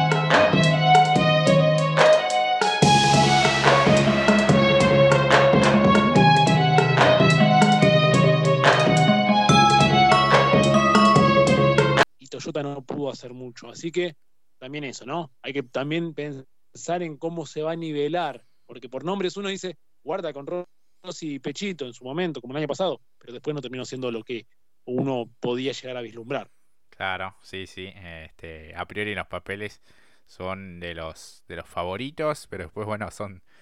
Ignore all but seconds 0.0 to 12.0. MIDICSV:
0, 0, Header, 1, 8, 480
1, 0, Start_track
1, 0, Key_signature, 4, "minor"
1, 0, Tempo, 416667
1, 1332, Time_signature, 4, 2, 24, 8
1, 13860, End_track
2, 0, Start_track
2, 0, Title_t, "Synth bell"
2, 0, Program_c, 0, 98
2, 10933, Note_on_c, 0, 88, 103
2, 11609, Note_off_c, 0, 88, 0
2, 11653, Note_on_c, 0, 85, 82
2, 12329, Note_off_c, 0, 85, 0
2, 12373, Note_on_c, 0, 87, 75
2, 12600, Note_off_c, 0, 87, 0
2, 12614, Note_on_c, 0, 85, 83
2, 12841, Note_off_c, 0, 85, 0
2, 13860, End_track
3, 0, Start_track
3, 0, Title_t, "Violin section"
3, 0, Program_c, 1, 48
3, 131, Note_on_c, 1, 76, 78
3, 349, Note_off_c, 1, 76, 0
3, 372, Note_on_c, 1, 75, 97
3, 589, Note_off_c, 1, 75, 0
3, 613, Note_on_c, 1, 76, 91
3, 830, Note_off_c, 1, 76, 0
3, 854, Note_on_c, 1, 78, 91
3, 1304, Note_off_c, 1, 78, 0
3, 1332, Note_on_c, 1, 75, 105
3, 1671, Note_off_c, 1, 75, 0
3, 1694, Note_on_c, 1, 73, 86
3, 1801, Note_off_c, 1, 73, 0
3, 1812, Note_on_c, 1, 75, 87
3, 2029, Note_off_c, 1, 75, 0
3, 2052, Note_on_c, 1, 73, 80
3, 2269, Note_off_c, 1, 73, 0
3, 2293, Note_on_c, 1, 75, 100
3, 2510, Note_off_c, 1, 75, 0
3, 2534, Note_on_c, 1, 78, 74
3, 2984, Note_off_c, 1, 78, 0
3, 3014, Note_on_c, 1, 80, 87
3, 3230, Note_off_c, 1, 80, 0
3, 3252, Note_on_c, 1, 80, 112
3, 3591, Note_off_c, 1, 80, 0
3, 3613, Note_on_c, 1, 76, 81
3, 3721, Note_off_c, 1, 76, 0
3, 3733, Note_on_c, 1, 78, 97
3, 3950, Note_off_c, 1, 78, 0
3, 3972, Note_on_c, 1, 76, 84
3, 4189, Note_off_c, 1, 76, 0
3, 4213, Note_on_c, 1, 73, 91
3, 4430, Note_off_c, 1, 73, 0
3, 4454, Note_on_c, 1, 75, 82
3, 4671, Note_off_c, 1, 75, 0
3, 4693, Note_on_c, 1, 76, 78
3, 5144, Note_off_c, 1, 76, 0
3, 5172, Note_on_c, 1, 73, 116
3, 5510, Note_off_c, 1, 73, 0
3, 5532, Note_on_c, 1, 72, 86
3, 5640, Note_off_c, 1, 72, 0
3, 5652, Note_on_c, 1, 73, 91
3, 5869, Note_off_c, 1, 73, 0
3, 5894, Note_on_c, 1, 72, 84
3, 6111, Note_off_c, 1, 72, 0
3, 6133, Note_on_c, 1, 73, 90
3, 6350, Note_off_c, 1, 73, 0
3, 6372, Note_on_c, 1, 72, 81
3, 6589, Note_off_c, 1, 72, 0
3, 6614, Note_on_c, 1, 73, 93
3, 7064, Note_off_c, 1, 73, 0
3, 7093, Note_on_c, 1, 80, 109
3, 7431, Note_off_c, 1, 80, 0
3, 7454, Note_on_c, 1, 76, 82
3, 7562, Note_off_c, 1, 76, 0
3, 7575, Note_on_c, 1, 78, 87
3, 7791, Note_off_c, 1, 78, 0
3, 7813, Note_on_c, 1, 76, 82
3, 8030, Note_off_c, 1, 76, 0
3, 8052, Note_on_c, 1, 75, 98
3, 8269, Note_off_c, 1, 75, 0
3, 8293, Note_on_c, 1, 76, 93
3, 8510, Note_off_c, 1, 76, 0
3, 8532, Note_on_c, 1, 78, 91
3, 8983, Note_off_c, 1, 78, 0
3, 9012, Note_on_c, 1, 75, 109
3, 9350, Note_off_c, 1, 75, 0
3, 9373, Note_on_c, 1, 73, 90
3, 9481, Note_off_c, 1, 73, 0
3, 9494, Note_on_c, 1, 75, 85
3, 9710, Note_off_c, 1, 75, 0
3, 9734, Note_on_c, 1, 73, 83
3, 9950, Note_off_c, 1, 73, 0
3, 9974, Note_on_c, 1, 75, 95
3, 10190, Note_off_c, 1, 75, 0
3, 10213, Note_on_c, 1, 78, 76
3, 10663, Note_off_c, 1, 78, 0
3, 10695, Note_on_c, 1, 80, 85
3, 10911, Note_off_c, 1, 80, 0
3, 10932, Note_on_c, 1, 80, 116
3, 11270, Note_off_c, 1, 80, 0
3, 11292, Note_on_c, 1, 76, 80
3, 11401, Note_off_c, 1, 76, 0
3, 11412, Note_on_c, 1, 78, 98
3, 11629, Note_off_c, 1, 78, 0
3, 11653, Note_on_c, 1, 76, 84
3, 11870, Note_off_c, 1, 76, 0
3, 11894, Note_on_c, 1, 73, 96
3, 12111, Note_off_c, 1, 73, 0
3, 12135, Note_on_c, 1, 75, 83
3, 12351, Note_off_c, 1, 75, 0
3, 12375, Note_on_c, 1, 76, 78
3, 12825, Note_off_c, 1, 76, 0
3, 12853, Note_on_c, 1, 73, 117
3, 13191, Note_off_c, 1, 73, 0
3, 13213, Note_on_c, 1, 72, 84
3, 13321, Note_off_c, 1, 72, 0
3, 13331, Note_on_c, 1, 73, 92
3, 13548, Note_off_c, 1, 73, 0
3, 13573, Note_on_c, 1, 72, 79
3, 13790, Note_off_c, 1, 72, 0
3, 13811, Note_on_c, 1, 73, 91
3, 13860, Note_off_c, 1, 73, 0
3, 13860, End_track
4, 0, Start_track
4, 0, Title_t, "French horn section"
4, 0, Program_c, 2, 60
4, 0, Note_on_c, 2, 56, 79
4, 0, Note_on_c, 2, 63, 73
4, 0, Note_on_c, 2, 72, 94
4, 3055, Note_off_c, 2, 56, 0
4, 3055, Note_off_c, 2, 63, 0
4, 3055, Note_off_c, 2, 72, 0
4, 3251, Note_on_c, 2, 64, 73
4, 3251, Note_on_c, 2, 73, 92
4, 3252, Note_on_c, 2, 56, 84
4, 7053, Note_off_c, 2, 64, 0
4, 7053, Note_off_c, 2, 73, 0
4, 7092, Note_on_c, 2, 63, 76
4, 7092, Note_on_c, 2, 72, 89
4, 10893, Note_off_c, 2, 63, 0
4, 10893, Note_off_c, 2, 72, 0
4, 10931, Note_on_c, 2, 64, 78
4, 10931, Note_on_c, 2, 73, 89
4, 13860, Note_off_c, 2, 56, 0
4, 13860, Note_off_c, 2, 64, 0
4, 13860, Note_off_c, 2, 73, 0
4, 13860, End_track
5, 0, Start_track
5, 0, Title_t, "Synth pluck"
5, 0, Program_c, 3, 84
5, 3252, Note_on_c, 3, 49, 99
5, 3483, Note_off_c, 3, 49, 0
5, 3497, Note_on_c, 3, 49, 88
5, 3715, Note_off_c, 3, 49, 0
5, 3728, Note_on_c, 3, 49, 88
5, 3957, Note_off_c, 3, 49, 0
5, 3970, Note_on_c, 3, 49, 81
5, 4197, Note_off_c, 3, 49, 0
5, 4211, Note_on_c, 3, 49, 100
5, 4443, Note_off_c, 3, 49, 0
5, 4457, Note_on_c, 3, 49, 80
5, 4694, Note_on_c, 3, 56, 90
5, 4917, Note_off_c, 3, 56, 0
5, 4931, Note_on_c, 3, 56, 86
5, 5159, Note_off_c, 3, 49, 0
5, 5173, Note_on_c, 3, 49, 96
5, 5400, Note_off_c, 3, 49, 0
5, 5414, Note_on_c, 3, 49, 80
5, 5638, Note_off_c, 3, 49, 0
5, 5652, Note_on_c, 3, 49, 84
5, 5878, Note_off_c, 3, 49, 0
5, 5892, Note_on_c, 3, 49, 81
5, 6129, Note_off_c, 3, 49, 0
5, 6131, Note_off_c, 3, 56, 0
5, 6143, Note_on_c, 3, 49, 89
5, 6364, Note_off_c, 3, 49, 0
5, 6377, Note_on_c, 3, 49, 85
5, 6610, Note_on_c, 3, 56, 89
5, 6841, Note_off_c, 3, 56, 0
5, 6855, Note_on_c, 3, 56, 85
5, 7087, Note_on_c, 3, 48, 97
5, 7093, Note_off_c, 3, 56, 0
5, 7095, Note_off_c, 3, 49, 0
5, 7319, Note_off_c, 3, 48, 0
5, 7333, Note_on_c, 3, 48, 84
5, 7553, Note_off_c, 3, 48, 0
5, 7566, Note_on_c, 3, 48, 76
5, 7796, Note_off_c, 3, 48, 0
5, 7810, Note_on_c, 3, 48, 81
5, 8035, Note_off_c, 3, 48, 0
5, 8048, Note_on_c, 3, 48, 84
5, 8282, Note_off_c, 3, 48, 0
5, 8296, Note_on_c, 3, 48, 81
5, 8527, Note_on_c, 3, 56, 94
5, 8755, Note_off_c, 3, 56, 0
5, 8768, Note_on_c, 3, 56, 87
5, 8999, Note_off_c, 3, 48, 0
5, 9013, Note_on_c, 3, 48, 98
5, 9244, Note_off_c, 3, 48, 0
5, 9258, Note_on_c, 3, 48, 84
5, 9475, Note_off_c, 3, 48, 0
5, 9488, Note_on_c, 3, 48, 86
5, 9714, Note_off_c, 3, 48, 0
5, 9727, Note_on_c, 3, 48, 75
5, 9956, Note_off_c, 3, 48, 0
5, 9970, Note_off_c, 3, 56, 0
5, 9970, Note_on_c, 3, 48, 92
5, 10197, Note_off_c, 3, 48, 0
5, 10211, Note_on_c, 3, 48, 79
5, 10458, Note_on_c, 3, 56, 88
5, 10685, Note_off_c, 3, 56, 0
5, 10699, Note_on_c, 3, 56, 83
5, 10931, Note_off_c, 3, 48, 0
5, 10934, Note_on_c, 3, 49, 94
5, 10935, Note_off_c, 3, 56, 0
5, 11163, Note_off_c, 3, 49, 0
5, 11177, Note_on_c, 3, 49, 85
5, 11396, Note_off_c, 3, 49, 0
5, 11409, Note_on_c, 3, 49, 87
5, 11638, Note_off_c, 3, 49, 0
5, 11652, Note_on_c, 3, 49, 80
5, 11878, Note_off_c, 3, 49, 0
5, 11892, Note_on_c, 3, 49, 100
5, 12123, Note_off_c, 3, 49, 0
5, 12137, Note_on_c, 3, 49, 79
5, 12375, Note_on_c, 3, 56, 89
5, 12597, Note_off_c, 3, 56, 0
5, 12611, Note_on_c, 3, 56, 83
5, 12839, Note_off_c, 3, 49, 0
5, 12853, Note_on_c, 3, 49, 93
5, 13079, Note_off_c, 3, 49, 0
5, 13093, Note_on_c, 3, 49, 79
5, 13318, Note_off_c, 3, 49, 0
5, 13332, Note_on_c, 3, 49, 88
5, 13557, Note_off_c, 3, 49, 0
5, 13571, Note_on_c, 3, 49, 80
5, 13809, Note_off_c, 3, 49, 0
5, 13812, Note_off_c, 3, 56, 0
5, 13822, Note_on_c, 3, 49, 92
5, 13860, Note_off_c, 3, 49, 0
5, 13860, End_track
6, 0, Start_track
6, 0, Title_t, "808-style bass"
6, 0, Program_c, 4, 38
6, 0, Note_on_c, 4, 32, 111
6, 371, Note_on_c, 4, 44, 99
6, 389, Note_off_c, 4, 32, 0
6, 492, Note_on_c, 4, 32, 100
6, 509, Note_off_c, 4, 44, 0
6, 606, Note_off_c, 4, 32, 0
6, 612, Note_on_c, 4, 32, 108
6, 1303, Note_off_c, 4, 32, 0
6, 1332, Note_on_c, 4, 32, 113
6, 1678, Note_off_c, 4, 32, 0
6, 1691, Note_on_c, 4, 32, 110
6, 2292, Note_off_c, 4, 32, 0
6, 3252, Note_on_c, 4, 37, 108
6, 3598, Note_off_c, 4, 37, 0
6, 3612, Note_on_c, 4, 37, 106
6, 4418, Note_off_c, 4, 37, 0
6, 4452, Note_on_c, 4, 37, 108
6, 5143, Note_off_c, 4, 37, 0
6, 5172, Note_on_c, 4, 37, 111
6, 5518, Note_off_c, 4, 37, 0
6, 5532, Note_on_c, 4, 37, 103
6, 6338, Note_off_c, 4, 37, 0
6, 6373, Note_on_c, 4, 37, 108
6, 6718, Note_off_c, 4, 37, 0
6, 6733, Note_on_c, 4, 37, 105
6, 6972, Note_on_c, 4, 40, 101
6, 6989, Note_off_c, 4, 37, 0
6, 7086, Note_off_c, 4, 40, 0
6, 7092, Note_on_c, 4, 32, 116
6, 7437, Note_off_c, 4, 32, 0
6, 7452, Note_on_c, 4, 32, 112
6, 8052, Note_on_c, 4, 44, 102
6, 8070, Note_off_c, 4, 32, 0
6, 8171, Note_on_c, 4, 32, 101
6, 8189, Note_off_c, 4, 44, 0
6, 8286, Note_off_c, 4, 32, 0
6, 8293, Note_on_c, 4, 32, 111
6, 8983, Note_off_c, 4, 32, 0
6, 9013, Note_on_c, 4, 32, 111
6, 9358, Note_off_c, 4, 32, 0
6, 9372, Note_on_c, 4, 32, 112
6, 9852, Note_on_c, 4, 30, 101
6, 9870, Note_off_c, 4, 32, 0
6, 10033, Note_on_c, 4, 32, 102
6, 10050, Note_off_c, 4, 30, 0
6, 10203, Note_off_c, 4, 32, 0
6, 10214, Note_on_c, 4, 32, 111
6, 10453, Note_off_c, 4, 32, 0
6, 10933, Note_on_c, 4, 37, 112
6, 11278, Note_off_c, 4, 37, 0
6, 11293, Note_on_c, 4, 37, 106
6, 12099, Note_off_c, 4, 37, 0
6, 12133, Note_on_c, 4, 37, 107
6, 12823, Note_off_c, 4, 37, 0
6, 12853, Note_on_c, 4, 37, 115
6, 13198, Note_off_c, 4, 37, 0
6, 13212, Note_on_c, 4, 37, 103
6, 13860, Note_off_c, 4, 37, 0
6, 13860, End_track
7, 0, Start_track
7, 0, Title_t, "Downlifter"
7, 0, Program_c, 5, 103
7, 3252, Note_on_c, 5, 60, 90
7, 7092, Note_off_c, 5, 60, 0
7, 13860, End_track
8, 0, Start_track
8, 0, Title_t, "Drums"
8, 132, Note_on_c, 9, 37, 95
8, 133, Note_on_c, 9, 42, 70
8, 248, Note_off_c, 9, 37, 0
8, 248, Note_off_c, 9, 42, 0
8, 370, Note_on_c, 9, 39, 110
8, 486, Note_off_c, 9, 39, 0
8, 612, Note_on_c, 9, 36, 96
8, 727, Note_off_c, 9, 36, 0
8, 731, Note_on_c, 9, 42, 93
8, 846, Note_off_c, 9, 42, 0
8, 1091, Note_on_c, 9, 37, 88
8, 1093, Note_on_c, 9, 42, 81
8, 1207, Note_off_c, 9, 37, 0
8, 1209, Note_off_c, 9, 42, 0
8, 1211, Note_on_c, 9, 42, 80
8, 1327, Note_off_c, 9, 42, 0
8, 1331, Note_on_c, 9, 42, 72
8, 1332, Note_on_c, 9, 36, 112
8, 1447, Note_off_c, 9, 36, 0
8, 1447, Note_off_c, 9, 42, 0
8, 1692, Note_on_c, 9, 36, 91
8, 1695, Note_on_c, 9, 42, 95
8, 1807, Note_off_c, 9, 36, 0
8, 1810, Note_off_c, 9, 42, 0
8, 2053, Note_on_c, 9, 42, 76
8, 2169, Note_off_c, 9, 42, 0
8, 2291, Note_on_c, 9, 39, 111
8, 2292, Note_on_c, 9, 42, 46
8, 2372, Note_off_c, 9, 42, 0
8, 2372, Note_on_c, 9, 42, 62
8, 2406, Note_off_c, 9, 39, 0
8, 2451, Note_off_c, 9, 42, 0
8, 2451, Note_on_c, 9, 42, 76
8, 2566, Note_off_c, 9, 42, 0
8, 2651, Note_on_c, 9, 42, 92
8, 2766, Note_off_c, 9, 42, 0
8, 3011, Note_on_c, 9, 37, 90
8, 3013, Note_on_c, 9, 46, 60
8, 3127, Note_off_c, 9, 37, 0
8, 3129, Note_off_c, 9, 46, 0
8, 3252, Note_on_c, 9, 36, 118
8, 3252, Note_on_c, 9, 42, 77
8, 3252, Note_on_c, 9, 49, 107
8, 3367, Note_off_c, 9, 36, 0
8, 3367, Note_off_c, 9, 42, 0
8, 3367, Note_off_c, 9, 49, 0
8, 3491, Note_on_c, 9, 42, 82
8, 3607, Note_off_c, 9, 42, 0
8, 3612, Note_on_c, 9, 36, 97
8, 3614, Note_on_c, 9, 42, 95
8, 3727, Note_off_c, 9, 36, 0
8, 3729, Note_off_c, 9, 42, 0
8, 3972, Note_on_c, 9, 37, 94
8, 3973, Note_on_c, 9, 42, 69
8, 4087, Note_off_c, 9, 37, 0
8, 4088, Note_off_c, 9, 42, 0
8, 4211, Note_on_c, 9, 39, 115
8, 4326, Note_off_c, 9, 39, 0
8, 4452, Note_on_c, 9, 36, 95
8, 4568, Note_off_c, 9, 36, 0
8, 4570, Note_on_c, 9, 42, 94
8, 4685, Note_off_c, 9, 42, 0
8, 4931, Note_on_c, 9, 37, 92
8, 4934, Note_on_c, 9, 42, 85
8, 5047, Note_off_c, 9, 37, 0
8, 5049, Note_off_c, 9, 42, 0
8, 5052, Note_on_c, 9, 42, 83
8, 5167, Note_off_c, 9, 42, 0
8, 5172, Note_on_c, 9, 36, 121
8, 5172, Note_on_c, 9, 42, 74
8, 5287, Note_off_c, 9, 42, 0
8, 5288, Note_off_c, 9, 36, 0
8, 5532, Note_on_c, 9, 36, 99
8, 5535, Note_on_c, 9, 42, 96
8, 5647, Note_off_c, 9, 36, 0
8, 5650, Note_off_c, 9, 42, 0
8, 5893, Note_on_c, 9, 37, 96
8, 5894, Note_on_c, 9, 42, 78
8, 6008, Note_off_c, 9, 37, 0
8, 6009, Note_off_c, 9, 42, 0
8, 6132, Note_on_c, 9, 39, 113
8, 6132, Note_on_c, 9, 42, 75
8, 6247, Note_off_c, 9, 42, 0
8, 6248, Note_off_c, 9, 39, 0
8, 6373, Note_on_c, 9, 36, 96
8, 6488, Note_off_c, 9, 36, 0
8, 6491, Note_on_c, 9, 42, 97
8, 6492, Note_on_c, 9, 39, 80
8, 6606, Note_off_c, 9, 42, 0
8, 6607, Note_off_c, 9, 39, 0
8, 6733, Note_on_c, 9, 36, 108
8, 6849, Note_off_c, 9, 36, 0
8, 6853, Note_on_c, 9, 37, 94
8, 6855, Note_on_c, 9, 42, 82
8, 6969, Note_off_c, 9, 37, 0
8, 6971, Note_off_c, 9, 42, 0
8, 7092, Note_on_c, 9, 36, 119
8, 7093, Note_on_c, 9, 42, 74
8, 7208, Note_off_c, 9, 36, 0
8, 7208, Note_off_c, 9, 42, 0
8, 7332, Note_on_c, 9, 42, 80
8, 7447, Note_off_c, 9, 42, 0
8, 7452, Note_on_c, 9, 36, 96
8, 7455, Note_on_c, 9, 42, 96
8, 7567, Note_off_c, 9, 36, 0
8, 7570, Note_off_c, 9, 42, 0
8, 7813, Note_on_c, 9, 37, 96
8, 7814, Note_on_c, 9, 42, 73
8, 7928, Note_off_c, 9, 37, 0
8, 7929, Note_off_c, 9, 42, 0
8, 8052, Note_on_c, 9, 39, 112
8, 8167, Note_off_c, 9, 39, 0
8, 8293, Note_on_c, 9, 36, 97
8, 8408, Note_off_c, 9, 36, 0
8, 8412, Note_on_c, 9, 42, 95
8, 8527, Note_off_c, 9, 42, 0
8, 8774, Note_on_c, 9, 37, 90
8, 8776, Note_on_c, 9, 42, 86
8, 8889, Note_off_c, 9, 37, 0
8, 8891, Note_off_c, 9, 42, 0
8, 8893, Note_on_c, 9, 42, 81
8, 9008, Note_off_c, 9, 42, 0
8, 9013, Note_on_c, 9, 36, 118
8, 9013, Note_on_c, 9, 42, 73
8, 9128, Note_off_c, 9, 36, 0
8, 9128, Note_off_c, 9, 42, 0
8, 9373, Note_on_c, 9, 36, 98
8, 9376, Note_on_c, 9, 42, 96
8, 9488, Note_off_c, 9, 36, 0
8, 9491, Note_off_c, 9, 42, 0
8, 9735, Note_on_c, 9, 42, 74
8, 9850, Note_off_c, 9, 42, 0
8, 9972, Note_on_c, 9, 39, 116
8, 9972, Note_on_c, 9, 42, 47
8, 10053, Note_off_c, 9, 42, 0
8, 10053, Note_on_c, 9, 42, 62
8, 10087, Note_off_c, 9, 39, 0
8, 10133, Note_off_c, 9, 42, 0
8, 10133, Note_on_c, 9, 42, 79
8, 10213, Note_on_c, 9, 36, 96
8, 10248, Note_off_c, 9, 42, 0
8, 10328, Note_off_c, 9, 36, 0
8, 10331, Note_on_c, 9, 42, 96
8, 10447, Note_off_c, 9, 42, 0
8, 10932, Note_on_c, 9, 42, 73
8, 10933, Note_on_c, 9, 36, 120
8, 11048, Note_off_c, 9, 36, 0
8, 11048, Note_off_c, 9, 42, 0
8, 11172, Note_on_c, 9, 42, 81
8, 11287, Note_off_c, 9, 42, 0
8, 11293, Note_on_c, 9, 36, 94
8, 11296, Note_on_c, 9, 42, 95
8, 11408, Note_off_c, 9, 36, 0
8, 11411, Note_off_c, 9, 42, 0
8, 11653, Note_on_c, 9, 37, 95
8, 11654, Note_on_c, 9, 42, 72
8, 11768, Note_off_c, 9, 37, 0
8, 11769, Note_off_c, 9, 42, 0
8, 11892, Note_on_c, 9, 39, 110
8, 12008, Note_off_c, 9, 39, 0
8, 12133, Note_on_c, 9, 36, 94
8, 12248, Note_off_c, 9, 36, 0
8, 12251, Note_on_c, 9, 42, 96
8, 12366, Note_off_c, 9, 42, 0
8, 12612, Note_on_c, 9, 37, 93
8, 12614, Note_on_c, 9, 42, 83
8, 12727, Note_off_c, 9, 37, 0
8, 12729, Note_off_c, 9, 42, 0
8, 12732, Note_on_c, 9, 42, 82
8, 12847, Note_off_c, 9, 42, 0
8, 12852, Note_on_c, 9, 36, 117
8, 12852, Note_on_c, 9, 42, 75
8, 12967, Note_off_c, 9, 36, 0
8, 12967, Note_off_c, 9, 42, 0
8, 13212, Note_on_c, 9, 36, 101
8, 13215, Note_on_c, 9, 42, 97
8, 13327, Note_off_c, 9, 36, 0
8, 13330, Note_off_c, 9, 42, 0
8, 13573, Note_on_c, 9, 37, 97
8, 13574, Note_on_c, 9, 42, 76
8, 13688, Note_off_c, 9, 37, 0
8, 13689, Note_off_c, 9, 42, 0
8, 13811, Note_on_c, 9, 42, 77
8, 13812, Note_on_c, 9, 39, 114
8, 13860, Note_off_c, 9, 39, 0
8, 13860, Note_off_c, 9, 42, 0
8, 13860, End_track
0, 0, End_of_file